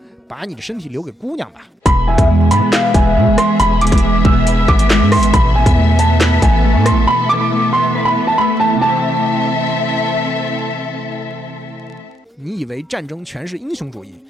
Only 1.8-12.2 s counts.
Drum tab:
HH |x-----x-----x---x---x-------x---|x---xxxx--------x-----x-----o-x-|x-----x-----x---x---x-------x---|--------------------------------|
CP |----------------x---------------|------------------------x-------|----------------x---------------|--------------------------------|
SD |----------------o-----------r---|------------------------o---r---|----------------o-----------r---|--------------------------------|
BD |o-----o-------------o-----------|------o-----o-------o-----------|o-----o-------------o-----------|--------------------------------|

HH |--------------------------------|--------------------------------|
CP |--------------------------------|--------------------------------|
SD |--------------------------------|--------------------------------|
BD |--------------------------------|--------------------------------|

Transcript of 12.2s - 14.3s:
你以为战争全是英雄主义？